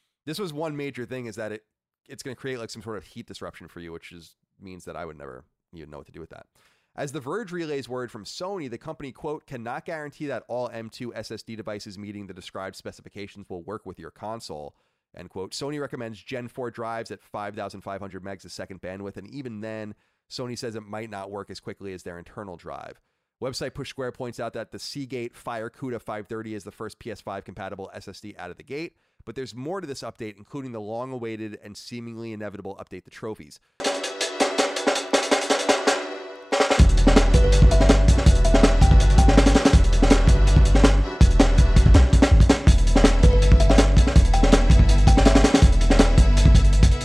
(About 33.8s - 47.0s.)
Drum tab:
HH |xxx-x-x-x-x-x-xx|xxxxx-x---------|xxx-x-x-x-x-x-x-|xxx-x-x-xxx-xxxx|
SD |o-----o-o--o--o-|o-o-o-o------ooo|---oo------oo--o|---oo------ooooo|
BD |----------------|----------------|o-----o--o----o-|o-----oo--o-----|

HH |xxx-x-x-x-x-x---|xxx-x-x-x-xx-xx-|xxx-x-x-x-x-x-x-|xxx-x-x-xxx-xxxx|
SD |---oo------oo---|--o-----o--o--o-|---oo------oo--o|---oo------ooooo|
BD |o-----o--o------|o---o-oo--o--o--|o-----o--o----o-|o-----oo--o-----|

HH |xxx-x-x-x-xxxxxx|
SD |---oo-----------|
BD |o-----o--oo--o--|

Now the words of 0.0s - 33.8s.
this was one major thing is that it it's going to create like some sort of heat disruption for you, which is means that I would never even know what to do with that. As The Verge relays word from Sony, the company, quote, cannot guarantee that all M2 SSD devices meeting the described specifications will work with your console, end quote. Sony recommends Gen 4 drives at 5,500 megs a second bandwidth, and even then, Sony says it might not work as quickly as their internal drive. Website Push Square points out that the Seagate FireCuda 530 is the first PS5 compatible SSD out of the gate, but there's more to this update, including the long awaited and seemingly inevitable update to trophies.